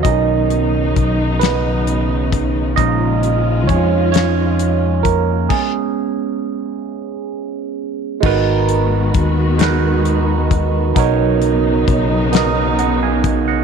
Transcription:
<<
  \new Staff \with { instrumentName = "Tine electric piano" } { \time 6/8 \key gis \dorian \tempo 4. = 44 << { <dis' dis''>4. <b b'>4. | <dis' dis''>4 <cis' cis''>8 <cis' cis''>4 <ais ais'>8 | gis'2~ gis'8 r8 | r2. |
r2 <dis'' fis''>16 <eis'' gis''>8 <dis'' fis''>16 | } \\ { <dis cis' ais'>2. | <eis gis cis'>4. r4. | <gis b cis'>4. r4. | <gis dis' fis' ais' b'>4. <gis dis' fis' ais' b'>4. |
<b, b dis' ais' cis''>4. <b, b dis' ais' dis''>4. | } >> }
  \new Staff \with { instrumentName = "String section" } { \clef bass \time 6/8 \key gis \dorian << { <b, fis dis'>2. | <eis gis eis'>2. | r2. | <gis b fis'>2. |
<fis b dis'>2. | } \\ { cis2.~ | cis2. | r2. | dis2. |
cis2. | } >> }
  \new Staff \with { instrumentName = "Fingered electric bass" } { \clef bass \time 6/8 \key gis \dorian b,,4 b,,2 | ais,,4 eis,2 | r2. | gis,,4 dis,2 |
b,,4 b,,2 | }
  \new DrumStaff \with { instrumentName = "Drums" } \drummode { \time 6/8 <hh bd>8 hh8 <hh bd>8 <hh sn>8 hh8 <hh bd>8 | <hh bd>8 hh8 <hh bd>8 <hh sn>8 hh8 <hh bd>8 | <cymc bd>4. r4. | <cymc bd>8 hh8 <hh bd>8 <hh sn>8 hh8 <hh bd>8 |
<hh bd>8 hh8 <hh bd>8 <hh sn>8 hh8 <hh bd>8 | }
>>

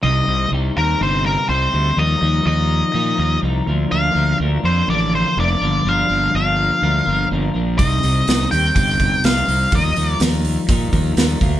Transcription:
<<
  \new Staff \with { instrumentName = "Lead electric guitar" } { \time 4/4 \key c \minor \tempo 4 = 124 ees''4 r8 bes'8 c''8 bes'8 c''4 | ees''4 ees''2 r4 | f''4 r8 c''8 d''8 c''8 d''4 | f''4 f''2 r4 |
ees''4. g''8 g''4 f''4 | ees''4 r2. | }
  \new Staff \with { instrumentName = "Clean electric guitar" } { \time 4/4 \key c \minor <c g c' ees' g'>8 <c' ees' g'>8 <g c' ees' g'>4 <c g c' ees' g'>8 <c' ees' g'>8 <g c' ees' g'>8 <c' ees' g'>8 | <ees f g ees' bes'>8 <g ees' bes'>8 <f g ees' bes'>4 <ees f g ees' bes'>8 <g ees' bes'>8 <f g ees' bes'>8 <d f bes d' bes'>8 | <d f bes d' bes'>8 <bes d' bes'>8 <f bes d' bes'>4 <d f bes d' bes'>8 <bes d' bes'>8 <f bes d' bes'>8 <g, d f bes d' bes'>8 | <g, d f bes d' bes'>8 <f bes d' bes'>8 <f bes d' bes'>4 <g, d f bes d' bes'>8 <f bes d' bes'>8 <f bes d' bes'>8 <f bes d' bes'>8 |
<c g c' ees' g'>8 <c' ees' g'>8 <g c' ees' g'>4 <c g c' ees' g'>8 <c' ees' g'>8 <g c' ees' g'>8 <c' ees' g'>8 | <ees f g ees' bes'>8 <g ees' bes'>8 <f g ees' bes'>4 <ees f g ees' bes'>8 <g ees' bes'>8 <f g ees' bes'>8 <d bes f' bes'>8 | }
  \new Staff \with { instrumentName = "Fingered electric bass" } { \clef bass \time 4/4 \key c \minor c,8 c,8 c,8 ees,8 g,,4 c,8 d,8 | ees,8 ees,8 ees,4 bes,8 ees,8 c,8 d,8 | d,8 d,8 d,8 f,8 a,,4 f,,8 g,,8 | g,,8 g,,8 g,,4 d,8 g,,8 g,,8 bes,,8 |
c,8 c,8 c,8 ees,8 g,,4 c,8 c,8 | ees,8 ees,8 ees,4 bes,8 ees,8 ees,8 d,8 | }
  \new DrumStaff \with { instrumentName = "Drums" } \drummode { \time 4/4 r4 r4 r4 r4 | r4 r4 r4 r4 | r4 r4 r4 r4 | r4 r4 r4 r4 |
<hho bd>8 hho8 <hho sn>8 hho8 <hho bd>8 <hho bd>8 <hho sn>8 hho8 | <hho bd>8 hho8 <hho sn>8 hho8 <hho bd>8 <hho bd>8 <hho sn>8 <hho bd>8 | }
>>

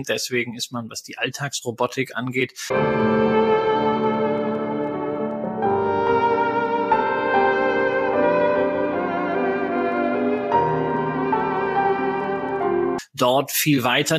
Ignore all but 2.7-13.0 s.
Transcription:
<<
  \new Staff \with { instrumentName = "Viola" } { \time 6/8 \key g \minor \tempo 4. = 48 a'2~ a'8 r8 | bes'4. c''4. | b'8 g'8 f'8 g'8 f'8 aes'8 | g'2. | }
  \new Staff \with { instrumentName = "Grand piano" } { \time 6/8 \key g \minor << { r2. | <g' g''>8 <bes' bes''>4 <a' a''>8 <g' g''>4 | <d' d''>2~ <d' d''>8 r8 | <bes' bes''>4 <a' a''>8 <g' g''>4 <f' f''>8 | } \\ { d,16 a,16 fis16 a16 d'16 fis'16 d'16 a16 d'16 fis'16 a16 fis16 | g,16 d'16 c'16 d'16 g16 d'16 bes16 d'16 bes16 d'16 bes16 d'16 | f,16 d'16 c'16 d'16 g16 d'16 b16 d'16 b16 d'16 b16 d'16 | ees,16 c'16 bes16 c'16 g16 c'16 g16 c'16 g16 c'16 g16 c'16 | } >> }
>>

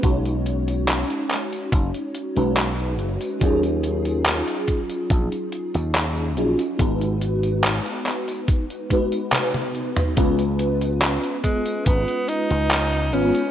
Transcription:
<<
  \new Staff \with { instrumentName = "FM electric piano" } { \time 4/4 \key cis \mixolydian \tempo 4 = 71 <gis cis' dis' fis' cis''>2~ <gis cis' dis' fis' cis''>8. <gis cis' dis' fis' b'>16 r4 | <fis cis' dis' eis' gis'>2.~ <fis cis' dis' eis' gis'>8 <fis cis' dis' eis' gis'>8 | <gis b dis' fis' b'>2~ <gis b dis' fis' b'>8 <gis b dis' fis' b'>4. | <gis b cis' eis' b'>2.~ <gis b cis' eis' b'>8 <gis b cis' eis' b'>8 | }
  \new Staff \with { instrumentName = "Tenor saxophone" } { \time 4/4 \key cis \mixolydian r1 | r1 | r1 | r4. gis8 b8 dis'4 cis'8 | }
  \new Staff \with { instrumentName = "Slap bass" } { \clef bass \time 4/4 \key cis \mixolydian b,,4~ b,,16 r8. fis,,16 r8 b,,8. fis,,16 r16 | dis,4~ dis,16 r8. ais,,16 r8 dis,8. ais,,16 r16 | gis,,4~ gis,,16 r2 r8. | cis,4~ cis,16 r8. gis,,16 r8 cis,8. gis,,16 r16 | }
  \new DrumStaff \with { instrumentName = "Drums" } \drummode { \time 4/4 <hh bd tamb>16 <hh tamb>16 hh16 <hh tamb>16 <hc hh tamb>16 <hh tamb>16 <hc hh>16 <hh tamb>16 <hh bd tamb>16 <hh tamb>16 hh16 <hh tamb>16 <hc hh tamb>16 tamb16 hh16 <hh tamb>16 | <hh bd tamb>16 <hh tamb>16 hh16 <hh tamb>16 <hc hh tamb>16 <hh tamb>16 <hh bd>16 <hh tamb>16 <hh bd tamb>16 <hh tamb>16 hh16 <hh tamb>16 <hc hh tamb>16 tamb16 hh16 <hh tamb>16 | <hh bd tamb>16 <hh tamb>16 hh16 <hh tamb>16 <hc hh tamb>16 <hh tamb>16 <hc hh>16 <hh tamb>16 <hh bd tamb>16 <hh tamb>16 <hh bd>16 <hh tamb>16 <hc hh tamb tommh>16 <tamb tommh>16 hh16 <hh tamb toml>16 | <hh bd tamb>16 <hh tamb>16 hh16 <hh tamb>16 <hc hh tamb>16 <hh tamb>16 <hh bd>16 <hh tamb>16 <hh bd tamb>16 <hh tamb>16 hh16 <hh tamb>16 <hc hh tamb>16 <hh tamb>16 hh16 <hh tamb>16 | }
>>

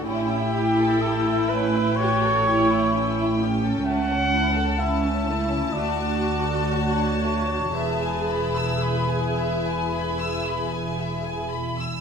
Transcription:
<<
  \new Staff \with { instrumentName = "Violin section" } { \time 4/4 \key a \mixolydian \tempo 4 = 62 g''1 | \key e \mixolydian a''1~ | a''4 gis''2. | }
  \new Staff \with { instrumentName = "Trumpet" } { \time 4/4 \key a \mixolydian g'4 a'8 b'8 cis''4. r8 | \key e \mixolydian fis''4 e''4 d''4 cis''4 | b'2.~ b'8 r8 | }
  \new Staff \with { instrumentName = "Violin section" } { \time 4/4 \key a \mixolydian << { cis'16 e'16 g'16 a'16 g'16 e'16 cis'16 e'16 g'16 a'16 g'16 e'16 cis'16 e'16 g'16 a'16 | \key e \mixolydian a16 cis'16 e'16 a'16 e'16 cis'16 a16 cis'16 a16 d'16 fis'16 a'16 fis'16 d'16 a16 d'16 | e''16 gis''16 b''16 e'''16 b''16 gis''16 e''16 gis''16 b''16 e'''16 b''16 gis''16 e''16 gis''16 b''16 e'''16 | } \\ { e'1~ | e'2 fis'2 | e'1 | } >> }
  \new Staff \with { instrumentName = "Viola section" } { \time 4/4 \key a \mixolydian e'2 fis'8 e'8 e'8 cis'8~ | \key e \mixolydian cis'4 cis'8 e'8 fis'2 | gis'2.~ gis'8 r8 | }
  \new Staff \with { instrumentName = "Cello section" } { \clef bass \time 4/4 \key a \mixolydian a,1 | \key e \mixolydian cis,2 d,2 | e,1 | }
  \new Staff \with { instrumentName = "Double bass section" } { \clef bass \time 4/4 \key a \mixolydian a,,1 | \key e \mixolydian cis,2 d,2 | e,,1 | }
>>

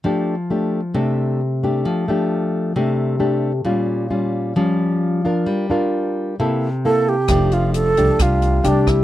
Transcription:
<<
  \new Staff \with { instrumentName = "Alto flute" } { \time 4/4 \key f \major \tempo 4 = 133 r1 | r1 | r1 | r2. a'8 g'8~ |
g'8 f'8 a'4 f'4 d'8 e'8 | }
  \new Staff \with { instrumentName = "Nylon-string guitar" } { \time 4/4 \key f \major << { <a d' g'>8 r8 <a d' g'>8 r8 <a d' g'>4 r8 <a d' g'>8~ | <a d' g'>8 <a d' g'>4. <a d' g'>4 <a d' g'>8 r8 | <g des' f'>4 <g des' f'>4 <g des' f'>4. <d' f' bes'>8~ | <d' f' bes'>8 <d' f' bes'>4. <bes e' a'>8 r8 <bes e' a'>8 r8 |
<a d' g'>4. <a d' g'>4. <a d' g'>4 | } \\ { f2 c2 | f2 c2 | bes,2 f2 | g2 c2 |
f2 c2 | } >> }
  \new Staff \with { instrumentName = "Upright bass" } { \clef bass \time 4/4 \key f \major r1 | r1 | r1 | r1 |
f,,4. c,16 r16 c,4 c,4 | }
  \new DrumStaff \with { instrumentName = "Drums" } \drummode { \time 4/4 r4 r4 r4 r4 | r4 r4 r4 r4 | r4 r4 r4 r4 | r4 r4 r4 r4 |
<hh bd ss>8 hh8 hh8 hh8 <hh bd ss>8 hh8 hh8 <hh bd ss>8 | }
>>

